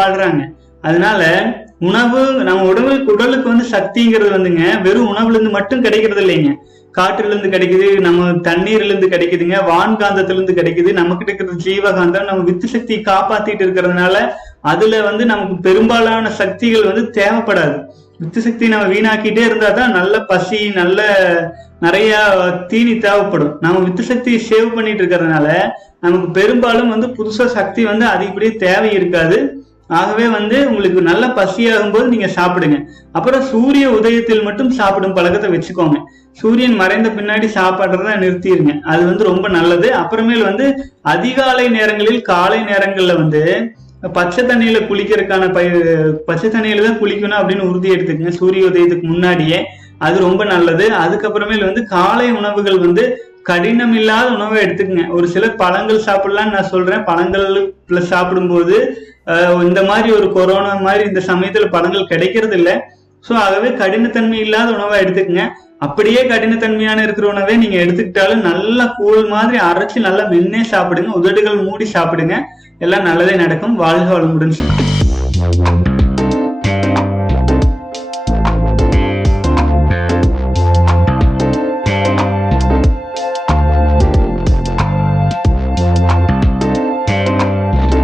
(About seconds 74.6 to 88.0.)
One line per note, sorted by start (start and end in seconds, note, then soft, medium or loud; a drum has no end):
74.60 reverse cymbal medium
74.69 74.99 G1 medium
74.79 snare loud
74.87 closed hi-hat medium
75.01 75.32 C2 loud
75.01 88.04 C5 medium
75.01 kick loud
75.01 closed hi-hat medium
75.01 crash medium
75.34 75.82 F2 loud
75.34 open hi-hat medium
75.53 closed hi-hat medium
75.66 clap loud
75.66 closed hi-hat medium
75.76 88.04 F5 medium
75.85 76.29 C2 medium
75.99 kick loud
75.99 snare medium
76.18 76.43 C4 medium
76.18 76.43 D4 medium
76.18 76.43 D#4 medium
76.18 76.43 A4 loud
76.18 88.04 A5 medium
76.18 closed hi-hat medium
76.31 closed hi-hat medium
76.64 77.27 G2 loud
76.64 snare medium
76.64 open hi-hat medium
76.83 76.97 C4 medium
76.83 76.97 D4 medium
76.83 76.97 D#4 medium
76.83 76.97 C5 loud
76.83 closed hi-hat medium
76.97 clap loud
76.97 closed hi-hat medium
77.29 77.60 C2 loud
77.29 snare soft
77.48 77.60 C4 medium
77.48 77.60 D4 medium
77.48 77.60 D#4 medium
77.48 77.60 A4 loud
77.48 closed hi-hat medium
77.62 kick loud
77.62 closed hi-hat medium
77.94 open hi-hat medium
78.13 closed hi-hat medium
78.27 78.90 A1 loud
78.27 closed hi-hat medium
78.46 clap loud
78.79 79.04 C4 loud
78.79 79.04 D4 medium
78.79 79.04 F4 medium
78.79 79.04 A4 loud
78.79 kick medium
78.79 closed hi-hat medium
78.92 79.41 G2 loud
78.92 kick loud
78.92 closed hi-hat medium
79.25 kick loud
79.25 open hi-hat medium
79.44 79.55 D2 loud
79.44 79.58 C4 medium
79.44 79.58 D4 medium
79.44 79.58 F4 medium
79.44 79.58 C5 loud
79.44 closed hi-hat medium
79.57 79.88 D2 loud
79.57 clap loud
79.57 closed hi-hat medium
79.90 80.21 F2 loud
80.09 80.21 C4 medium
80.09 80.21 D4 medium
80.09 80.21 F4 medium
80.09 80.21 A4 loud
80.09 snare soft
80.09 closed hi-hat medium
80.23 80.53 C2 loud
80.23 kick loud
80.23 closed hi-hat medium
80.55 81.04 F2 medium
80.55 open hi-hat medium
80.74 closed hi-hat medium
80.88 clap loud
80.88 closed hi-hat medium
81.07 81.51 C2 loud
81.21 kick loud
81.21 snare medium
81.39 81.65 C4 loud
81.39 81.65 D4 medium
81.39 81.65 D#4 medium
81.39 81.65 A4 loud
81.39 closed hi-hat medium
81.53 closed hi-hat medium
81.86 82.49 G2 loud
81.86 snare soft
81.86 open hi-hat medium
82.05 82.19 C4 medium
82.05 82.19 D4 medium
82.05 82.19 D#4 medium
82.05 82.19 C5 loud
82.05 closed hi-hat medium
82.19 clap loud
82.19 closed hi-hat medium
82.51 82.81 C2 loud
82.51 snare soft
82.61 closed hi-hat medium
82.70 82.82 C4 medium
82.70 82.82 D4 medium
82.70 82.82 D#4 medium
82.70 82.82 A4 loud
82.84 kick loud
82.84 closed hi-hat medium
83.17 open hi-hat medium
83.35 closed hi-hat medium
83.49 84.12 D2 loud
83.49 clap loud
83.49 closed hi-hat medium
84.00 84.26 A#3 medium
84.00 84.26 D4 medium
84.00 84.26 F4 medium
84.00 84.26 G4 loud
84.00 kick medium
84.00 closed hi-hat medium
84.14 84.77 F1 loud
84.14 kick loud
84.14 closed hi-hat medium
84.47 kick loud
84.47 open hi-hat medium
84.66 closed hi-hat medium
84.79 85.28 G1 loud
84.79 clap loud
84.79 closed hi-hat medium
85.31 snare soft
85.31 closed hi-hat medium
85.44 85.75 C2 loud
85.44 kick loud
85.44 closed hi-hat medium
85.77 86.26 F2 medium
85.77 open hi-hat medium
85.96 closed hi-hat medium
86.10 clap loud
86.10 closed hi-hat medium
86.29 86.73 C2 loud
86.42 kick loud
86.42 snare soft
86.61 86.87 C4 medium
86.61 86.87 D4 medium
86.61 86.87 D#4 medium
86.61 86.87 A4 loud
86.61 closed hi-hat medium
86.75 closed hi-hat medium
87.07 87.71 G2 loud
87.07 snare soft
87.07 open hi-hat medium
87.26 87.40 C4 medium
87.26 87.40 D4 medium
87.26 87.40 D#4 medium
87.26 87.40 C5 loud
87.26 closed hi-hat medium
87.40 clap loud
87.40 closed hi-hat medium
87.73 88.03 C2 loud
87.73 snare soft
87.76 snare soft
87.79 snare soft
87.82 snare soft
87.89 88.04 C4 medium
87.89 88.04 D4 medium
87.89 88.04 D#4 medium
87.89 88.04 A4 loud
87.89 snare soft
87.89 closed hi-hat medium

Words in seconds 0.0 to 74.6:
வாழ்றாங்க. அதனால உணவு நம்ம உடலுக்கு உடலுக்கு வந்து சக்திங்கிறது வந்துங்க வெறும் உணவுல இருந்து மட்டும் கிடைக்கிறது இல்லைங்க. காற்றிலிருந்து கிடைக்குது நம்ம தண்ணீர்லேருந்து கிடைக்குதுங்க வான்காந்தத்திலிருந்து கிடைக்குது நம்ம இருக்கிற ஜீவகாந்தம் நம்ம வித்து சக்தியை காப்பாத்திட்டு இருக்கிறதுனால அதுல வந்து நமக்கு பெரும்பாலான சக்திகள் வந்து தேவைப்படாது. வித்து சக்தி நம்ம வீணாக்கிட்டே இருந்தா தான் நல்ல பசி நல்ல நிறைய தீனி தேவைப்படும். நம்ம வித்து சக்தியை சேவ் பண்ணிட்டு இருக்கிறதுனால நமக்கு பெரும்பாலும் வந்து புதுசா சக்தி வந்து அதிகப்படியே தேவை இருக்காது. ஆகவே வந்து உங்களுக்கு நல்ல பசியாகும் போது நீங்க சாப்பிடுங்க. அப்புறம் சூரிய உதயத்தில் மட்டும் சாப்பிடும் பழக்கத்தை வச்சுக்கோங்க. சூரியன் மறைந்த பின்னாடி சாப்பாடுறத நிறுத்திடுங்க அது வந்து ரொம்ப நல்லது. அப்புறமேல் வந்து அதிகாலை நேரங்களில் காலை நேரங்கள்ல வந்து பச்சை தண்ணியில குளிக்கிறதுக்கான பய பச்சை தண்ணியில தான் குளிக்கணும் அப்படின்னு உறுதி எடுத்துக்கங்க. சூரிய உதயத்துக்கு முன்னாடியே. அது ரொம்ப நல்லது. அதுக்கப்புறமேல் வந்து காலை உணவுகள் வந்து கடினம் இல்லாத உணவை எடுத்துக்கங்க. ஒரு சில பழங்கள் சாப்பிடலாம்னு நான் சொல்றேன். பழங்கள் பிளஸ் சாப்பிடும்போது இந்த மாதிரி ஒரு கொரோனா மாதிரி இந்த சமயத்துல படங்கள் கிடைக்கிறது இல்ல சோ ஆகவே கடினத்தன்மை இல்லாத உணவை எடுத்துக்கங்க. அப்படியே கடினத்தன்மையான இருக்கிற உணவை நீங்க எடுத்துக்கிட்டாலும் நல்லா கூழ் மாதிரி அரைச்சு நல்லா மென்னே சாப்பிடுங்க. உதடுகள் மூடி சாப்பிடுங்க. எல்லாம் நல்லதே நடக்கும். வாழ்க வளமுடன்